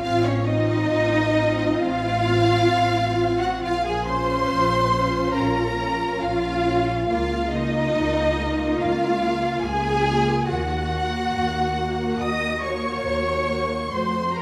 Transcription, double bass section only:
0, 0, Header, 1, 2, 480
1, 0, Start_track
1, 0, Key_signature, -5, "minor"
1, 0, Tempo, 860832
1, 20, Time_signature, 4, 2, 24, 8
1, 500, Tempo, 910470
1, 1940, Tempo, 868307
1, 4340, Tempo, 839161
1, 5780, Tempo, 859599
1, 7976, End_track
2, 0, Start_track
2, 0, Title_t, "Double bass section"
2, 0, Program_c, 0, 48
2, 24, Note_on_c, 0, 33, 94
2, 445, Note_off_c, 0, 33, 0
2, 504, Note_on_c, 0, 33, 85
2, 923, Note_off_c, 0, 33, 0
2, 983, Note_on_c, 0, 33, 91
2, 1405, Note_off_c, 0, 33, 0
2, 1460, Note_on_c, 0, 33, 78
2, 1884, Note_off_c, 0, 33, 0
2, 1944, Note_on_c, 0, 34, 88
2, 2365, Note_off_c, 0, 34, 0
2, 2421, Note_on_c, 0, 34, 90
2, 2838, Note_off_c, 0, 34, 0
2, 2895, Note_on_c, 0, 34, 82
2, 3317, Note_off_c, 0, 34, 0
2, 3377, Note_on_c, 0, 34, 75
2, 3796, Note_off_c, 0, 34, 0
2, 3855, Note_on_c, 0, 37, 84
2, 4285, Note_off_c, 0, 37, 0
2, 4343, Note_on_c, 0, 37, 89
2, 4768, Note_off_c, 0, 37, 0
2, 4830, Note_on_c, 0, 37, 85
2, 5240, Note_off_c, 0, 37, 0
2, 5296, Note_on_c, 0, 37, 78
2, 5723, Note_off_c, 0, 37, 0
2, 5781, Note_on_c, 0, 39, 85
2, 6205, Note_off_c, 0, 39, 0
2, 6261, Note_on_c, 0, 39, 77
2, 6684, Note_off_c, 0, 39, 0
2, 6738, Note_on_c, 0, 39, 76
2, 7152, Note_off_c, 0, 39, 0
2, 7210, Note_on_c, 0, 39, 75
2, 7638, Note_off_c, 0, 39, 0
2, 7695, Note_on_c, 0, 41, 76
2, 7976, Note_off_c, 0, 41, 0
2, 7976, End_track
0, 0, End_of_file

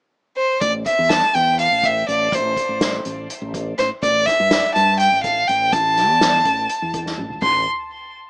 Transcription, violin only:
0, 0, Header, 1, 2, 480
1, 0, Start_track
1, 0, Key_signature, 0, "minor"
1, 0, Tempo, 486224
1, 613, Time_signature, 7, 3, 24, 8
1, 8186, End_track
2, 0, Start_track
2, 0, Title_t, "Violin"
2, 0, Program_c, 0, 40
2, 364, Note_on_c, 0, 72, 68
2, 592, Note_off_c, 0, 72, 0
2, 602, Note_on_c, 0, 74, 79
2, 712, Note_off_c, 0, 74, 0
2, 850, Note_on_c, 0, 76, 78
2, 1084, Note_on_c, 0, 81, 95
2, 1099, Note_off_c, 0, 76, 0
2, 1335, Note_on_c, 0, 79, 84
2, 1350, Note_off_c, 0, 81, 0
2, 1572, Note_off_c, 0, 79, 0
2, 1578, Note_on_c, 0, 77, 85
2, 1830, Note_on_c, 0, 76, 74
2, 1845, Note_off_c, 0, 77, 0
2, 2060, Note_off_c, 0, 76, 0
2, 2066, Note_on_c, 0, 74, 72
2, 2316, Note_on_c, 0, 72, 69
2, 2330, Note_off_c, 0, 74, 0
2, 2847, Note_off_c, 0, 72, 0
2, 3732, Note_on_c, 0, 72, 75
2, 3841, Note_off_c, 0, 72, 0
2, 3979, Note_on_c, 0, 74, 86
2, 4203, Note_on_c, 0, 76, 89
2, 4217, Note_off_c, 0, 74, 0
2, 4680, Note_off_c, 0, 76, 0
2, 4686, Note_on_c, 0, 81, 85
2, 4914, Note_off_c, 0, 81, 0
2, 4930, Note_on_c, 0, 79, 81
2, 5156, Note_off_c, 0, 79, 0
2, 5168, Note_on_c, 0, 77, 86
2, 5406, Note_on_c, 0, 79, 78
2, 5421, Note_off_c, 0, 77, 0
2, 5647, Note_on_c, 0, 81, 91
2, 5662, Note_off_c, 0, 79, 0
2, 6849, Note_off_c, 0, 81, 0
2, 7331, Note_on_c, 0, 84, 79
2, 7554, Note_off_c, 0, 84, 0
2, 8186, End_track
0, 0, End_of_file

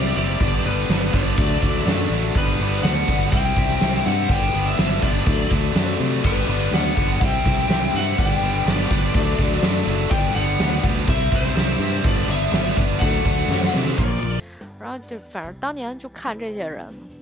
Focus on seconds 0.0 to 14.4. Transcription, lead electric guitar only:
0, 0, Header, 1, 2, 480
1, 0, Start_track
1, 0, Key_signature, 1, "major"
1, 0, Tempo, 485437
1, 398, Time_signature, 4, 2, 24, 8
1, 14238, End_track
2, 0, Start_track
2, 0, Title_t, "Lead electric guitar"
2, 0, Program_c, 0, 29
2, 0, Note_on_c, 0, 74, 111
2, 153, Note_off_c, 0, 74, 0
2, 165, Note_on_c, 0, 74, 103
2, 649, Note_on_c, 0, 71, 99
2, 658, Note_off_c, 0, 74, 0
2, 1142, Note_off_c, 0, 71, 0
2, 1145, Note_on_c, 0, 74, 96
2, 2058, Note_off_c, 0, 74, 0
2, 2349, Note_on_c, 0, 71, 100
2, 2787, Note_off_c, 0, 71, 0
2, 2799, Note_on_c, 0, 78, 94
2, 3251, Note_off_c, 0, 78, 0
2, 3273, Note_on_c, 0, 79, 120
2, 4009, Note_off_c, 0, 79, 0
2, 4013, Note_on_c, 0, 78, 98
2, 4260, Note_off_c, 0, 78, 0
2, 4264, Note_on_c, 0, 79, 107
2, 4593, Note_off_c, 0, 79, 0
2, 4616, Note_on_c, 0, 76, 99
2, 4973, Note_off_c, 0, 76, 0
2, 4977, Note_on_c, 0, 74, 96
2, 5421, Note_off_c, 0, 74, 0
2, 6179, Note_on_c, 0, 71, 100
2, 6666, Note_on_c, 0, 78, 96
2, 6668, Note_off_c, 0, 71, 0
2, 7104, Note_off_c, 0, 78, 0
2, 7168, Note_on_c, 0, 79, 125
2, 7871, Note_off_c, 0, 79, 0
2, 7875, Note_on_c, 0, 78, 107
2, 8085, Note_off_c, 0, 78, 0
2, 8103, Note_on_c, 0, 79, 114
2, 8541, Note_off_c, 0, 79, 0
2, 8584, Note_on_c, 0, 74, 87
2, 9732, Note_off_c, 0, 74, 0
2, 9992, Note_on_c, 0, 79, 122
2, 10222, Note_off_c, 0, 79, 0
2, 10226, Note_on_c, 0, 78, 110
2, 10678, Note_off_c, 0, 78, 0
2, 10970, Note_on_c, 0, 76, 123
2, 11187, Note_off_c, 0, 76, 0
2, 11224, Note_on_c, 0, 72, 107
2, 11943, Note_on_c, 0, 74, 103
2, 11950, Note_off_c, 0, 72, 0
2, 12169, Note_off_c, 0, 74, 0
2, 12173, Note_on_c, 0, 76, 92
2, 12610, Note_off_c, 0, 76, 0
2, 12852, Note_on_c, 0, 78, 112
2, 13543, Note_off_c, 0, 78, 0
2, 13831, Note_on_c, 0, 74, 96
2, 14238, Note_off_c, 0, 74, 0
2, 14238, End_track
0, 0, End_of_file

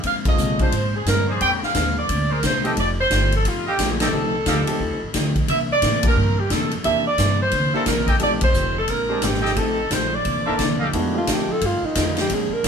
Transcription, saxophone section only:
0, 0, Header, 1, 2, 480
1, 0, Start_track
1, 0, Tempo, 340522
1, 49, Time_signature, 4, 2, 24, 8
1, 17860, End_track
2, 0, Start_track
2, 0, Title_t, "Saxophone section"
2, 0, Program_c, 0, 65
2, 99, Note_on_c, 0, 77, 78
2, 223, Note_off_c, 0, 77, 0
2, 408, Note_on_c, 0, 75, 88
2, 828, Note_off_c, 0, 75, 0
2, 880, Note_on_c, 0, 72, 81
2, 1336, Note_off_c, 0, 72, 0
2, 1356, Note_on_c, 0, 68, 74
2, 1501, Note_off_c, 0, 68, 0
2, 1531, Note_on_c, 0, 70, 84
2, 1792, Note_off_c, 0, 70, 0
2, 2001, Note_on_c, 0, 79, 92
2, 2129, Note_off_c, 0, 79, 0
2, 2326, Note_on_c, 0, 77, 86
2, 2747, Note_off_c, 0, 77, 0
2, 2804, Note_on_c, 0, 74, 89
2, 3258, Note_off_c, 0, 74, 0
2, 3273, Note_on_c, 0, 70, 80
2, 3431, Note_off_c, 0, 70, 0
2, 3462, Note_on_c, 0, 72, 80
2, 3718, Note_off_c, 0, 72, 0
2, 3948, Note_on_c, 0, 74, 86
2, 4071, Note_off_c, 0, 74, 0
2, 4241, Note_on_c, 0, 72, 87
2, 4664, Note_off_c, 0, 72, 0
2, 4729, Note_on_c, 0, 69, 82
2, 4879, Note_off_c, 0, 69, 0
2, 4905, Note_on_c, 0, 65, 75
2, 5179, Note_off_c, 0, 65, 0
2, 5195, Note_on_c, 0, 67, 82
2, 5506, Note_off_c, 0, 67, 0
2, 5528, Note_on_c, 0, 68, 58
2, 5642, Note_off_c, 0, 68, 0
2, 5653, Note_on_c, 0, 69, 77
2, 7262, Note_off_c, 0, 69, 0
2, 7754, Note_on_c, 0, 76, 85
2, 7884, Note_off_c, 0, 76, 0
2, 8073, Note_on_c, 0, 74, 90
2, 8501, Note_off_c, 0, 74, 0
2, 8558, Note_on_c, 0, 70, 82
2, 8984, Note_off_c, 0, 70, 0
2, 9022, Note_on_c, 0, 67, 73
2, 9187, Note_off_c, 0, 67, 0
2, 9187, Note_on_c, 0, 69, 77
2, 9481, Note_off_c, 0, 69, 0
2, 9656, Note_on_c, 0, 76, 86
2, 9935, Note_off_c, 0, 76, 0
2, 9973, Note_on_c, 0, 74, 92
2, 10411, Note_off_c, 0, 74, 0
2, 10464, Note_on_c, 0, 72, 84
2, 10929, Note_off_c, 0, 72, 0
2, 10933, Note_on_c, 0, 69, 75
2, 11091, Note_off_c, 0, 69, 0
2, 11097, Note_on_c, 0, 70, 80
2, 11396, Note_off_c, 0, 70, 0
2, 11607, Note_on_c, 0, 74, 88
2, 11735, Note_off_c, 0, 74, 0
2, 11899, Note_on_c, 0, 72, 83
2, 12335, Note_off_c, 0, 72, 0
2, 12383, Note_on_c, 0, 69, 76
2, 12537, Note_off_c, 0, 69, 0
2, 12546, Note_on_c, 0, 70, 79
2, 13021, Note_off_c, 0, 70, 0
2, 13028, Note_on_c, 0, 67, 71
2, 13502, Note_off_c, 0, 67, 0
2, 13512, Note_on_c, 0, 69, 75
2, 13984, Note_off_c, 0, 69, 0
2, 13998, Note_on_c, 0, 72, 78
2, 14288, Note_off_c, 0, 72, 0
2, 14306, Note_on_c, 0, 74, 76
2, 15251, Note_off_c, 0, 74, 0
2, 17860, End_track
0, 0, End_of_file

